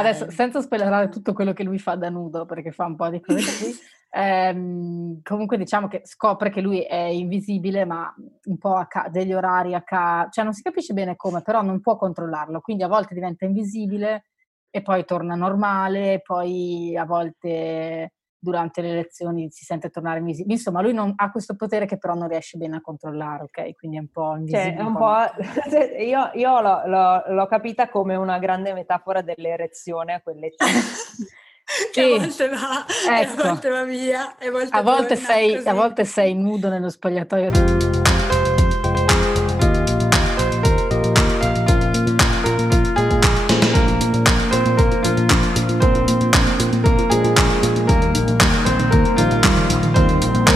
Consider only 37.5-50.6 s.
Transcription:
37.53 F2 G#3 F4 G4 C5, kick, closed hi-hat
37.68 closed hi-hat
37.80 F1, closed hi-hat
37.93 F1, closed hi-hat
38.06 F2, kick, clap, closed hi-hat
38.19 closed hi-hat
38.30 F1 C5, closed hi-hat
38.45 F1, closed hi-hat
38.58 F2, kick, closed hi-hat
38.71 closed hi-hat
38.84 F1 G#3 F4 C5 G5, closed hi-hat
38.95 F1 C5, closed hi-hat
39.08 F2 G#4, kick, clap, closed hi-hat
39.23 closed hi-hat
39.35 F1, closed hi-hat
39.48 F1, closed hi-hat
39.59 D#2 A#3 F4 G4 D#5, kick, closed hi-hat
39.74 closed hi-hat
39.87 A#1, closed hi-hat
40.00 A#1, closed hi-hat
40.13 D#2, kick, clap, closed hi-hat
40.26 closed hi-hat
40.37 A#1 C5, closed hi-hat
40.52 A#1, closed hi-hat
40.63 D#2 A#4, kick, closed hi-hat
40.78 closed hi-hat
40.91 A#1 A#3 F4 G4 D#5, closed hi-hat
41.04 A#1, closed hi-hat
41.17 D#2, kick, clap, closed hi-hat
41.30 closed hi-hat
41.41 A#1 F5, closed hi-hat
41.55 A#1, closed hi-hat
41.66 A#1 F3 A#3 C#4 F4 A#4, kick, closed hi-hat
41.81 closed hi-hat
41.94 A#2, closed hi-hat
42.07 A#2, closed hi-hat
42.20 A#1, kick, clap, closed hi-hat
42.33 closed hi-hat
42.44 A#2 A#4, closed hi-hat
42.59 A#2, closed hi-hat
42.70 A#1 F4, kick, closed hi-hat
42.85 closed hi-hat
42.96 A#2 G#3 G#4, closed hi-hat
43.11 A#2, kick, closed hi-hat
43.23 A#1, kick, clap, closed hi-hat
43.36 closed hi-hat
43.49 A#2 F3 A#3 C#4 C5, snare, closed hi-hat
43.62 A#2, snare, closed hi-hat
43.73 A#1 F3 A#3 D4 A#4, kick, closed hi-hat
43.88 F4, closed hi-hat
44.01 A#2 A#3, closed hi-hat
44.14 A#2 F4, closed hi-hat
44.27 A#1 D4, kick, clap, closed hi-hat
44.40 A#3, closed hi-hat
44.51 A#2 A#3 C4 C5, closed hi-hat
44.66 A#2 A#3, closed hi-hat
44.77 A#1 A#3 A#4, kick, closed hi-hat
44.92 F4, closed hi-hat
45.03 A#2 F3 A#3 D4 F4 A#4, closed hi-hat
45.17 A#2 F4, closed hi-hat
45.30 A#1 D4, kick, clap, closed hi-hat
45.43 A#3, closed hi-hat
45.56 A#2 A#3, closed hi-hat
45.69 A#2 A#3, closed hi-hat
45.80 A#1 F3 A#3 C4 D4 A#4 C5, kick, closed hi-hat
45.95 F4, closed hi-hat
46.08 A#2 A#3, closed hi-hat
46.21 A#2 F4, closed hi-hat
46.34 A#1 D4, kick, clap, closed hi-hat
46.47 A#3, closed hi-hat
46.60 A#2 A#3, closed hi-hat
46.72 A#2 A#3, closed hi-hat
46.84 A#1 A#3 A#4, kick, closed hi-hat
46.98 F4, closed hi-hat
47.10 A#2 F3 G#3 A#3 D4 G#4 A#4, closed hi-hat
47.24 A#2 F4, closed hi-hat
47.37 A#1 D4, kick, clap, closed hi-hat
47.50 A#3, closed hi-hat
47.63 A#2 A#3, closed hi-hat
47.76 A#2 A#3, closed hi-hat
47.87 D#2 D#3 G3 A#3 D#4 A#4, kick, closed hi-hat
48.02 A#3, closed hi-hat
48.15 A#1 D#3, closed hi-hat
48.28 A#1 A#3, closed hi-hat
48.41 D#2 G3, kick, clap, closed hi-hat
48.54 D#3, closed hi-hat
48.65 A#1 D#3 C4 C5, closed hi-hat
48.79 A#1 D#3, closed hi-hat
48.91 D#2 D#3 A#3 A#4, kick, closed hi-hat
49.05 A#3, closed hi-hat
49.17 A#1 D#3 F3 G3 A#3 D#4 F4 A#4, closed hi-hat
49.31 A#1 A#3, closed hi-hat
49.44 D#2 G3, kick, clap, closed hi-hat
49.57 D#3, closed hi-hat
49.70 A#1 D#3, closed hi-hat
49.83 A#1 D#3, closed hi-hat
49.94 D#2 D#3 G3 A#3 C4 D#4 A#4 C5, kick, closed hi-hat
50.09 A#3, closed hi-hat
50.22 A#1 D#3, closed hi-hat
50.35 A#1 A#3, closed hi-hat
50.46 D#2 G3 A#3 A#4, kick, clap, closed hi-hat

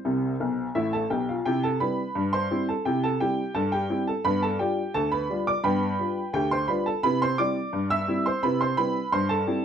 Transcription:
Already playing: C5
0.05 C2 C3
0.40 B1 B2
0.75 A1 A2 E4 E5
0.93 A4 A5
1.10 B1 B2 G4 G5
1.29 F4 F5
1.46 C3 E4 G4 G5
1.63 A4 A5
1.80 G3 C4 E4 B4 B5
2.15 G2
2.33 C5 C6
2.51 G3 C4 E4
2.69 A4 A5
2.85 C3 E4 G4 G5
3.04 A4 A5
3.20 G3 C4 E4 G4 G5
3.55 G2 A4 A5
3.72 G4 G5
3.90 G3 C4 E4
4.07 A4 A5
4.25 G2 B3 B4 B5
4.42 A4 A5
4.59 G3 D4 F4 G4 G5
4.94 D2 A4 A5
5.12 B4 B5
5.30 G3 D4 F4
5.47 D5 D6
5.64 G2 B3 B4 G5 B5
5.99 G3 D4 F4
6.33 D2 G4 G5
6.51 C5 C6
6.68 G3 D4 F4 B4 B5
6.86 A4 A5
7.03 C3 E4 B4 B5
7.22 C5 C6
7.38 G3 C4 E4 D5 D6
7.73 G2
7.90 E5 E6
8.08 G3 C4 E4
8.26 C5 C6
8.43 C3 E4 B4 B5
8.61 C5 C6
8.77 G3 C4 E4 B4 B5
9.12 G2 C5 C6
9.29 A4 A5
9.47 G3 C4 E4

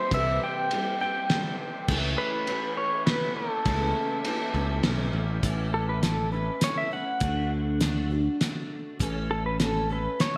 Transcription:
Already playing: G3 C4 E4 C5
0.11 C2 C3 E3 G3 C4 E4 E5, kick, ride
0.44 G5
0.71 E3 G3 C4 E4, ride
1.00 G3 C4 E4 G5
1.30 E3 G3 C4 E4, snare, ride
1.88 C#2 C#3 E3 A3 C#4 E4, kick, crash
2.18 B4
2.47 E3 A3 C#4 E4, ride
2.77 C#5
3.06 E3 A3 C#4 E4 B4, snare, ride
3.37 A4
3.65 C#2 C#3 E3 A3 C#4 E4, kick, ride
4.25 E3 A3 C#4 E4, ride
4.54 C#2 A3 C#4 E4
4.83 B1 E3 A3 C#4 E4, snare, ride
5.13 A1
5.43 A1 A2 E3 A3 C#4 E4, kick, closed hi-hat
5.74 A4
5.89 B4
6.03 E3 A3 C#4 E4 A4, snare, closed hi-hat
6.32 A3 C#4 E4 B4
6.61 E3 A3 C#4 E4 C#5, snare, closed hi-hat
6.78 E5
6.91 A3 C#4 E4 F#5
7.20 D2 D3 A3 D4 F#4, kick, closed hi-hat
7.80 D3 A3 D4 F#4, snare, closed hi-hat
8.10 A3 D4 F#4
8.41 D3 A3 D4 F#4, snare, closed hi-hat
8.99 A1 A2 E3 A3 C#4 A4, kick, closed hi-hat
9.31 A4
9.46 B4
9.59 E3 A3 C#4 A4, snare, closed hi-hat
9.89 A3 C#4 A4 B4
10.19 E3 A3 C#4 A4 C#5, snare, closed hi-hat

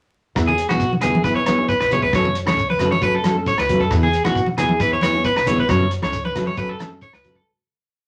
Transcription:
0.35 E2 E3 B3 E4 G#4, kick, cross-stick, shekere
0.47 G#4, low conga
0.58 closed hi-hat, shekere
0.69 B1 B3 E4 F#4 G#4, cross-stick, high conga
0.80 kick, shekere
0.93 high conga
1.01 E2 E3 B3 E4 G#4, cross-stick, closed hi-hat, low conga, shekere
1.15 high conga
1.24 E3 B3 E4 G#4 B4, kick, shekere
1.36 C#5
1.46 E3 B3 E4 G#4 C#5, cross-stick, closed hi-hat, high conga, shekere
1.58 B3 E4 G#4
1.69 B4, kick, shekere
1.80 B1 B4, cross-stick
1.90 E2 E3 B3 E4 G#4 C#5, closed hi-hat, low conga, shekere
2.02 C#2 B4, kick
2.13 F#2 F#3 A3 C#4 A4 C#5, kick, cross-stick, shekere
2.25 low conga
2.35 closed hi-hat, shekere
2.46 A3 C#4 A4 C#5, cross-stick, high conga
2.57 kick, shekere
2.70 B4, high conga
2.79 F#2 F#3 A3 C#4 A4, cross-stick, closed hi-hat, low conga, shekere
2.92 C#5, high conga
3.02 F#3 A3 C#4 A4 B4, kick, shekere
3.15 A4
3.24 F#3 A3 C#4, cross-stick, closed hi-hat, high conga, shekere
3.28 A4
3.36 A3 C#4 A4
3.46 C#5, kick, shekere
3.58 C#2 B4, cross-stick
3.69 F#2 F#3 A3 C#4 A4, closed hi-hat, low conga, shekere
3.80 F#2 A4, kick
3.90 E2 E3 B3 E4 G#4, kick, cross-stick, shekere
4.03 G#4, low conga
4.13 closed hi-hat, shekere
4.24 B1 B3 E4 F#4 G#4, cross-stick, high conga
4.35 kick, shekere
4.46 high conga
4.58 E2 E3 B3 E4 G#4, cross-stick, closed hi-hat, low conga, shekere
4.69 high conga
4.80 E3 B3 E4 G#4 B4, kick, shekere
4.93 C#5
5.01 E3 B3 E4 G#4 C#5, cross-stick, closed hi-hat, high conga, shekere
5.13 B3 E4 G#4
5.24 B4, kick, shekere
5.36 B1 B4, cross-stick
5.46 E2 E3 B3 E4 G#4 C#5, closed hi-hat, low conga, shekere
5.58 B1 B4, kick
5.68 F#2 F#3 A3 C#4 A4 C#5, kick, cross-stick, shekere
5.80 low conga
5.91 closed hi-hat, shekere
6.02 C#2 A3 C#4 A4 C#5, cross-stick, high conga
6.13 kick, shekere
6.25 B4, high conga
6.35 F#2 F#3 A3 C#4 A4, cross-stick, closed hi-hat, high conga, low conga
6.47 C#5, high conga
6.57 F#3 A3 C#4 A4 B4, kick, shekere
6.69 A4
6.79 A3 C#4 A4, cross-stick, closed hi-hat, high conga, shekere
6.91 A3 A4
7.02 C#5, kick, shekere
7.13 C#2 B4, cross-stick
7.23 F#2 F#3 A3 C#4 A4, closed hi-hat, low conga, shekere
7.35 C#2 A4, kick

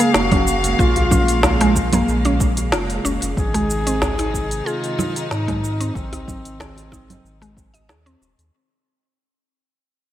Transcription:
Already playing: C#3 G#3 A#3 G#4 F5
0.00 A#3, cabasa
0.14 F1 F#4, snare, cabasa
0.32 C#4, kick, open hi-hat, djembe tone, low conga
0.47 cabasa
0.64 open hi-hat, djembe tone, cabasa
0.79 A#1 F4, kick, djembe slap, cabasa
0.96 open hi-hat, djembe bass
1.11 C#4, kick, low conga, cabasa
1.28 open hi-hat, cabasa
1.43 snare, djembe bass, cabasa
1.61 G#3, open hi-hat, djembe tone
1.76 kick, djembe slap, cabasa
1.93 A#3, open hi-hat, low conga, cabasa
2.08 A#1, cabasa
2.25 C#4, open hi-hat, djembe tone
2.40 kick, cabasa
2.57 open hi-hat, djembe tone, cabasa
2.72 F1 F4, snare, cabasa
2.90 open hi-hat
3.05 F1 C#4, djembe tone, cabasa
3.22 F1, open hi-hat, cabasa
3.37 G#1 C3 D#3 D#4 G#4, kick, cabasa
3.54 G#3, open hi-hat, djembe bass
3.70 cabasa
3.87 C4, open hi-hat, cabasa
4.02 snare, djembe bass, cabasa
4.18 D#4, open hi-hat, djembe tone
4.34 kick, djembe slap, cabasa
4.51 open hi-hat, cabasa
4.66 F4 G#4, cabasa
4.84 open hi-hat
4.98 D#4, djembe slap, low conga, cabasa
5.16 open hi-hat, cabasa
5.31 G#2 D#4, snare, cabasa
5.48 G#3, kick, open hi-hat, djembe tone, low conga
5.64 cabasa
5.80 C4, open hi-hat, djembe tone, cabasa
5.95 G#1 C4, kick, djembe slap, cabasa
6.12 D#4, open hi-hat, djembe bass
6.28 kick, low conga, cabasa
6.45 open hi-hat, cabasa
6.60 G#4, snare, djembe bass, cabasa
6.77 open hi-hat, djembe tone
6.92 D#4, kick, djembe slap, cabasa
7.10 open hi-hat, low conga, cabasa
7.24 G#1, cabasa
7.41 G#3, open hi-hat, djembe tone
7.57 kick, cabasa
7.74 D#5, open hi-hat, djembe tone, cabasa
7.89 D#2 G#4, snare, cabasa
8.06 C4, open hi-hat
8.21 D#1, djembe tone, cabasa
8.38 D#2, open hi-hat, cabasa

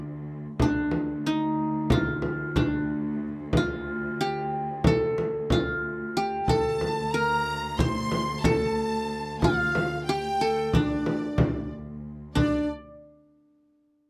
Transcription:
Already playing: D2 D4 F4
0.59 D2 D4, frame drum
0.91 frame drum
1.26 D#4
1.90 F4, frame drum
2.22 frame drum
2.56 D4, frame drum
3.53 frame drum
3.57 F4
4.21 G4
4.84 A4, frame drum
5.18 frame drum
5.50 F4, frame drum
6.17 G4
6.47 D2 A4 A5, frame drum
6.81 frame drum
7.12 A#4 A#5
7.78 C5 C6, frame drum
8.12 frame drum
8.43 A4 A5, frame drum
9.41 F4 F5, frame drum
9.75 frame drum
10.07 G4 G5
10.41 A4
10.73 D4 D5, frame drum
11.06 frame drum
11.38 frame drum
12.35 D4 D5, frame drum

